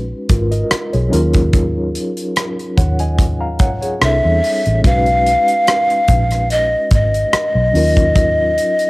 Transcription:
0.00 0.12 A#1 medium
0.00 1.07 G#3 medium
0.00 1.08 C#4 medium
0.00 1.08 D#4 medium
0.00 0.26 F#4 medium
0.00 0.27 B4 medium
0.29 0.62 G#1 medium
0.29 0.51 F4 soft
0.29 0.51 A#4 medium
0.29 kick medium
0.29 closed hi-hat medium
0.51 0.91 A#4 medium
0.51 0.91 D#5 medium
0.51 closed hi-hat soft
0.71 muted fingered electric bass stroke soft
0.71 cross-stick medium
0.71 closed hi-hat medium
0.93 1.09 B1 medium
0.93 1.33 G#4 soft
0.93 1.32 C#5 medium
0.93 closed hi-hat soft
1.09 1.95 D#2 medium
1.09 3.96 F#3 medium
1.09 3.97 C#4 medium
1.09 3.97 D#4 medium
1.09 3.98 F4 medium
1.13 2.75 A#4 medium
1.13 closed hi-hat medium
1.33 kick medium
1.33 closed hi-hat medium
1.53 kick medium
1.53 closed hi-hat medium
1.95 closed hi-hat medium
2.17 closed hi-hat soft
2.36 cross-stick medium
2.36 closed hi-hat medium
2.59 closed hi-hat soft
2.77 3.60 D#2 medium
2.77 2.99 C#5 soft
2.77 2.99 F#5 medium
2.77 kick medium
2.77 closed hi-hat medium
2.99 3.40 D#5 medium
2.99 3.39 G#5 medium
2.99 closed hi-hat soft
3.18 kick medium
3.18 closed hi-hat medium
3.41 3.59 F5 medium
3.41 3.59 A#5 medium
3.59 3.93 C#2 medium
3.59 3.80 C#5 medium
3.59 3.81 F#5 medium
3.59 kick medium
3.59 closed hi-hat medium
3.82 4.22 G#4 soft
3.82 4.21 C#5 medium
3.82 closed hi-hat soft
3.99 4.20 C2 medium
3.99 4.83 G3 medium
3.99 4.84 C4 soft
3.99 4.84 D4 medium
3.99 4.84 E4 soft
3.99 4.85 A4 medium
3.99 cross-stick medium
3.99 closed hi-hat medium
4.04 4.81 E5 medium
4.25 4.40 E2 medium
4.44 open hi-hat medium
4.66 4.81 A1 medium
4.66 closed hi-hat soft
4.82 5.35 B1 medium
4.82 7.69 G#3 medium
4.82 7.70 C#4 medium
4.82 7.70 D#4 medium
4.82 7.71 F#4 medium
4.82 6.53 F5 loud
4.82 kick medium
4.82 closed hi-hat medium
4.87 7.71 B4 medium
5.06 closed hi-hat soft
5.27 closed hi-hat medium
5.48 closed hi-hat soft
5.67 cross-stick loud
5.67 closed hi-hat medium
5.90 closed hi-hat soft
6.08 6.74 A#1 medium
6.08 kick medium
6.08 closed hi-hat medium
6.31 cross-stick soft
6.31 closed hi-hat soft
6.50 6.92 D#5 medium
6.50 closed hi-hat medium
6.91 7.24 G#1 medium
6.91 8.89 D#5 medium
6.91 kick medium
6.91 closed hi-hat medium
7.14 closed hi-hat soft
7.33 muted fingered electric bass stroke soft
7.33 cross-stick loud
7.33 closed hi-hat medium
7.55 7.70 B1 medium
7.72 8.57 D#2 medium
7.72 8.89 F#3 medium
7.72 8.89 C#4 medium
7.72 8.89 D#4 medium
7.72 8.89 F4 medium
7.72 open hi-hat medium
7.77 8.89 A#4 medium
7.97 kick medium
7.97 closed hi-hat soft
8.15 kick medium
8.15 closed hi-hat medium
8.58 closed hi-hat medium
8.79 closed hi-hat soft

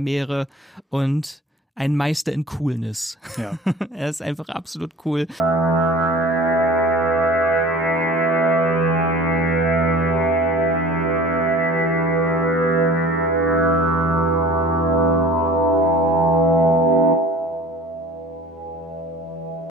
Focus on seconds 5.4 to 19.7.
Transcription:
5.40 17.17 E2 medium
5.40 17.17 E3 medium
5.40 19.70 E3 medium
5.40 19.70 D4 medium
5.40 19.70 G4 medium
5.40 19.70 B4 medium
17.18 19.70 E2 medium
17.18 19.70 E3 medium

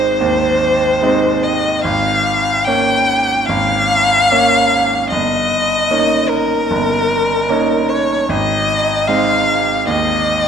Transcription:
0.00 1.84 G#1 medium
0.00 0.15 G#3 soft
0.00 0.15 C4 soft
0.00 0.16 D#4 medium
0.00 1.45 C5 medium
0.21 0.99 D#2 medium
1.02 1.80 G#3 soft
1.02 1.81 C4 soft
1.02 1.81 D#4 medium
1.44 1.84 D#5 medium
1.84 2.63 G#1 medium
1.84 2.66 F5 loud
2.64 3.44 A#3 soft
2.64 3.44 C#4 soft
2.64 3.47 G5 medium
3.45 4.28 G#1 medium
3.45 5.09 F5 loud
4.31 5.07 A#3 soft
4.31 5.07 C#4 soft
5.10 5.88 G1 medium
5.10 6.30 D#5 loud
5.90 6.66 A#3 soft
5.90 6.67 C#4 soft
5.90 6.67 D#4 soft
6.29 7.91 A#4 medium
6.71 7.47 G1 medium
7.49 8.24 A#3 soft
7.49 8.24 C#4 soft
7.49 8.25 D#4 soft
7.89 8.31 C#5 medium
8.29 9.05 G#1 medium
8.29 9.09 D#5 medium
9.08 9.82 G#3 soft
9.08 9.83 C4 soft
9.08 9.83 D#4 soft
9.08 9.86 F5 medium
9.87 10.48 D#2 medium
9.87 10.48 D#5 loud

